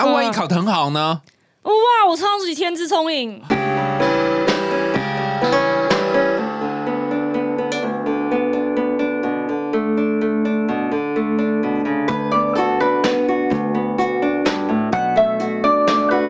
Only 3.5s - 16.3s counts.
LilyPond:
<<
  \new Staff \with { instrumentName = "Resonator guitar played with a steel bar" } { \time 3/4 \key b \minor \tempo 4 = 126 r2. | r2. | r2. | r2. |
r2. | r2. | b'8 d''8 a'8 b'4 r8 | r2. |
fis''8 e''4 d''8 d''8 b'8 | }
  \new Staff \with { instrumentName = "Nylon-string guitar" } { \time 3/4 \key b \minor << { g'8 g8 cis'4 g8 cis'8 | g'8 g8 b16 cis'8. g8 cis'8 | r4 b8 d'8 b8 b16 d'16 | r4 b8 d'8 b8 d'8 |
r4 a8 d'8 a8 d'8 | r4 a8 d'4. | r8 b8 fis'8 d'8 b8 fis'8 | r8 b8 fis'8 d'4. |
r8 a8 fis'8 d'8 a8 fis'8 | } \\ { cis4 e4 e4 | cis4 e4 e4 | d,8 d2~ d8 | d,8 d2~ d8 |
b,8 d2~ d8 | b,8 d4. b,8 cis8 | d,2. | d,2 g,8 a,8 |
b,2. | } >> }
  \new Staff \with { instrumentName = "Fingered electric bass" } { \clef bass \time 3/4 \key b \minor cis,2 r4 | cis,2 r4 | r2. | r2. |
r2. | r2. | d,2 r4 | d,2 r4 |
b,,2 r4 | }
  \new DrumStaff \with { instrumentName = "Drums" } \drummode { \time 3/4 <bd cymr>4 cymr4 <cymr sn>4 | <bd cymr>4 cymr4 <cymr sn>4 | r4 r4 r4 | r4 r4 r4 |
r4 r4 r4 | r4 r4 r4 | <hh bd>4 hh4 <hh sn>4 | <hh bd>4 hh4 <hh sn>4 |
<hh bd>4 hh4 <hh sn>4 | }
>>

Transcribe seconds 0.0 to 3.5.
啊，万一考得很好呢？哇，我超级天资聪颖。